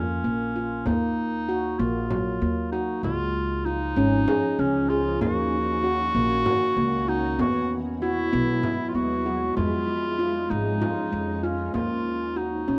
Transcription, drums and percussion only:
0.24 frame drum soft
0.86 frame drum medium
1.17 frame drum soft
2.10 frame drum medium
3.04 frame drum medium
4.28 frame drum medium
5.21 frame drum medium
5.53 frame drum soft
6.46 frame drum medium
6.77 frame drum soft
7.39 frame drum medium
7.70 frame drum soft
8.63 frame drum medium
8.95 frame drum soft
9.57 frame drum medium
10.82 frame drum medium
11.43 frame drum soft
11.74 frame drum medium
12.68 frame drum soft

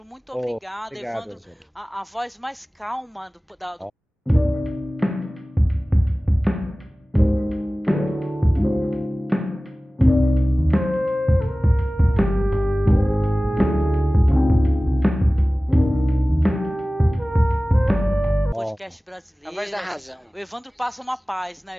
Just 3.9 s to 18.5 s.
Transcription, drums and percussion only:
4.29 kick loud
4.29 closed hi-hat medium
4.66 closed hi-hat medium
4.99 snare loud
4.99 closed hi-hat medium
5.22 closed hi-hat soft
5.36 closed hi-hat medium
5.57 kick medium
5.70 closed hi-hat medium
5.92 kick medium
6.07 closed hi-hat medium
6.28 kick medium
6.44 snare loud
6.44 closed hi-hat medium
6.80 closed hi-hat medium
7.15 kick loud
7.15 closed hi-hat medium
7.51 closed hi-hat medium
7.85 snare loud
7.85 closed hi-hat medium
8.07 closed hi-hat soft
8.22 closed hi-hat medium
8.43 kick medium
8.55 closed hi-hat medium
8.93 closed hi-hat medium
9.30 snare medium
9.30 closed hi-hat medium
9.66 closed hi-hat medium
10.01 kick loud
10.01 closed hi-hat medium
10.37 closed hi-hat medium
10.70 snare loud
10.70 closed hi-hat medium
10.94 closed hi-hat soft
11.08 closed hi-hat medium
11.28 kick medium
11.42 closed hi-hat medium
11.64 kick medium
11.79 closed hi-hat medium
11.99 kick medium
12.16 snare loud
12.16 closed hi-hat medium
12.52 closed hi-hat medium
12.87 kick loud
12.87 closed hi-hat medium
13.24 closed hi-hat medium
13.57 snare loud
13.57 closed hi-hat medium
13.80 closed hi-hat soft
13.94 closed hi-hat medium
14.15 kick medium
14.28 closed hi-hat medium
14.50 kick medium
14.65 closed hi-hat medium
15.02 snare loud
15.02 closed hi-hat medium
15.21 kick medium
15.38 closed hi-hat medium
15.73 kick loud
15.73 closed hi-hat medium
16.08 closed hi-hat medium
16.42 snare loud
16.42 closed hi-hat medium
16.65 closed hi-hat soft
16.79 closed hi-hat medium
17.00 kick medium
17.13 closed hi-hat medium
17.36 kick medium
17.51 closed hi-hat medium
17.71 kick medium
17.88 snare loud
17.88 closed hi-hat loud
18.24 closed hi-hat medium

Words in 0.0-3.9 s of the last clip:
Muito Oh, obrigado, obrigado, Evandro. A, a voz mais calma do, da- do Oh.